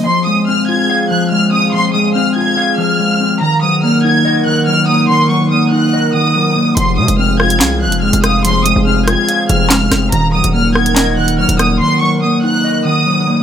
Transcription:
<<
  \new Staff \with { instrumentName = "Violin section" } { \time 4/4 \key f \phrygian \tempo 4 = 143 c'''8 ees'''8 f'''8 aes'''4 ges'''8 f'''8 ees'''8 | c'''8 ees'''8 f'''8 aes'''4 f'''4. | bes''8 ees'''8 f'''8 aes'''4 ges'''8 f'''8 ees'''8 | c'''8 des'''8 ees'''8 ges'''4 ees'''4. |
c'''8 ees'''8 f'''8 aes'''4 ges'''8 f'''8 ees'''8 | c'''8 ees'''8 f'''8 aes'''4 f'''4. | bes''8 ees'''8 f'''8 aes'''4 ges'''8 f'''8 ees'''8 | c'''8 des'''8 ees'''8 ges'''4 ees'''4. | }
  \new Staff \with { instrumentName = "Analog synth pad" } { \time 4/4 \key f \phrygian <f c' aes' f''>1~ | <f c' aes' f''>1 | <ees ees' bes' ges''>1~ | <ees ees' bes' ges''>1 |
<f c' aes' f''>1~ | <f c' aes' f''>1 | <ees ees' bes' ges''>1~ | <ees ees' bes' ges''>1 | }
  \new Staff \with { instrumentName = "Clean electric guitar" } { \time 4/4 \key f \phrygian f8 aes8 c'8 f'8 f''8 f8 aes8 c'8 | f8 aes8 c'8 f'8 f''8 f8 aes8 c'8 | ees8 ges8 bes8 ees'8 ees''8 ees8 ges8 bes8 | ees8 ges8 bes8 ees'8 ees''8 ees8 ges8 bes8 |
f8 aes8 c'8 f'8 f''8 f8 aes8 c'8 | f8 aes8 c'8 f'8 f''8 f8 aes8 c'8 | ees8 ges8 bes8 ees'8 ees''8 ees8 ges8 bes8 | ees8 ges8 bes8 ees'8 ees''8 ees8 ges8 bes8 | }
  \new Staff \with { instrumentName = "808-style bass" } { \clef bass \time 4/4 \key f \phrygian r1 | r1 | r1 | r1 |
f,,8 c16 f,,4~ f,,16 c,8~ c,32 f,,8~ f,,32 f,,8.~ | f,,8. f,,4 r8. f,,4 f,,8 | ees,,8. ees,,2~ ees,,8 ees,,8. | r1 | }
  \new DrumStaff \with { instrumentName = "Drums" } \drummode { \time 4/4 r4 r4 r4 r4 | r4 r4 r4 r4 | r4 r4 r4 r4 | r4 r4 r4 r4 |
hh8. hh16 r8 ss16 hh16 <hc hh sn>8. hh16 r16 hh16 <hh ss>8 | hh8 hh8 r8 <hh ss>8 hh8 hh8 <hc sn>8 <hh ss sn>8 | hh8. hh16 r8 ss16 hh16 <hc hh sn>8. hh16 r16 hh16 <hh ss>8 | r4 r4 r4 r4 | }
>>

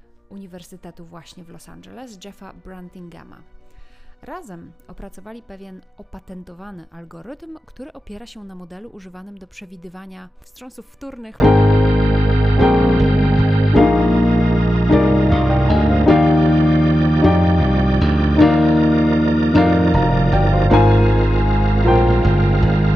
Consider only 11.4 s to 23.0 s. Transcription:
<<
  \new Staff \with { instrumentName = "Upright piano" } { \time 6/8 \key aes \lydian \tempo 4. = 52 << { ees''16 r2 r8. | r2 f''16 <d'' g''>16 <ees'' aes''>16 <c'' f''>16~ | <c'' f''>16 r2 r8. | r2 <f'' bes''>8 <d'' g''>16 <c'' f''>16~ |
<c'' f''>16 r2 r8. | } \\ { <c' aes' bes' g''>4 r8 <c' aes' bes' g''>4 r8 | <d' ees' aes' bes' f''>4 r8 <ees' aes' bes' d''>4 r8 | <ees' g' d'' f''>4 r8 <ees' g' d'' g''>4 r8 | <ees' bes' d'' f''>4 r8 <ees' bes' d'' f''>4 r8 |
<f' bes' c'' aes''>4 r8 <f' bes' c'' g''>4 r8 | } >> }
  \new Staff \with { instrumentName = "Upright piano" } { \clef bass \time 6/8 \key aes \lydian aes,4. r4. | bes,4. r4. | ees4. r4. | ees4. r4. |
aes,4. r4. | }
  \new Staff \with { instrumentName = "Tonewheel organ" } { \time 6/8 \key aes \lydian << { bes'2.~ | bes'2. | g'2. | bes'2.~ |
bes'2. | } \\ { <c' g''>2. | <ees' f'>2. | d''2.~ | d''2. |
<c' f'>2. | } >> }
  \new Staff \with { instrumentName = "Tonewheel organ" } { \clef bass \time 6/8 \key aes \lydian aes2.~ | aes2. | f2. | f2. |
aes2. | }
  \new Staff \with { instrumentName = "Slap bass" } { \clef bass \time 6/8 \key aes \lydian aes,,4. bes,,8 g,,8 aes,,8 | bes,,4. c,8 c,8 d,8 | ees,4. f,8 c,8 d,8 | ees,4. f,8 f,,8 g,,8 |
aes,,4. bes,,8 g,,8 aes,,8 | }
>>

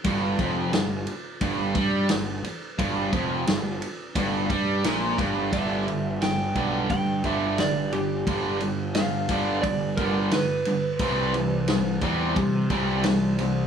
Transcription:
<<
  \new Staff \with { instrumentName = "Electric slide guitar" } { \time 4/4 \key g \major \tempo 4 = 88 r1 | r1 | e''4 g''4 g''8 e''8 d''8 g'8~ | g'8 r8 f''4 d''8 bes'8 b'4~ |
b'2 r2 | }
  \new Staff \with { instrumentName = "Distorted electric guitar" } { \clef bass \time 4/4 \key g \major g,8 f,8 g,8 r8 g,8 g8 g,8 r8 | g,8 f,8 g,8 r8 g,8 g8 bes,8 g,8 | <g, d g>8 <g, d>8 <g, d>8 <g, d g>8 <g, d>8 <g, d g>8 <g, d>8 <g, d>8 | <g, d g>8 <g, d>8 <g, d>8 <g, d g>8 <g, d>8 <g, d g>8 <g, d>8 <g, d>8 |
<c g c'>8 <c g>8 <c g>8 <c g c'>8 <c g>8 <c g c'>8 <c g>8 <c g>8 | }
  \new Staff \with { instrumentName = "Overdriven electric guitar" } { \clef bass \time 4/4 \key g \major g,8 f,8 g,8 r8 g,8 g8 g,8 r8 | g,8 f,8 g,8 r8 g,8 g8 bes,8 g,8 | <g, d g>8 <g, d>8 <g, d>8 <g, d g>8 <g, d>8 <g, d g>8 <g, d>8 <g, d>8 | <g, d g>8 <g, d>8 <g, d>8 <g, d g>8 <g, d>8 <g, d g>8 <g, d>8 <g, d>8 |
<c e g>8 <c e>8 <c e>8 <c e g>8 <c e>8 <c e g>8 <c e>8 <c e>8 | }
  \new Staff \with { instrumentName = "Picked electric bass" } { \clef bass \time 4/4 \key g \major g,,8 f,,8 g,,8 r8 g,,8 g,8 g,,8 r8 | g,,8 f,,8 g,,8 r8 g,,8 g,8 bes,,8 g,,8 | g,,4. b,,8 g,8 g,,4. | g,,4. g,,8 g,,8 g,,8 r4 |
c,4. e,8 c8 c,4. | }
  \new DrumStaff \with { instrumentName = "Drums" } \drummode { \time 4/4 <bd cymr>8 <bd cymr>8 <cymr sn>8 cymr8 <bd cymr>8 <bd cymr>8 <cymr sn>8 cymr8 | <bd cymr>8 <bd cymr>8 <cymr sn>8 cymr8 <bd cymr>8 <bd cymr>8 <cymr sn>8 <bd cymr>8 | <bd cymr>8 cymr8 <cymr sn>8 <bd cymr>8 <bd cymr>8 <bd cymr>8 <cymr sn>8 cymr8 | <bd cymr>8 cymr8 <cymr sn>8 <bd cymr>8 <bd cymr>8 <bd cymr>8 <cymr sn>8 cymr8 |
<bd cymr>8 cymr8 <cymr sn>8 <bd cymr>8 <bd cymr>8 <bd cymr>8 <cymr sn>8 cymr8 | }
>>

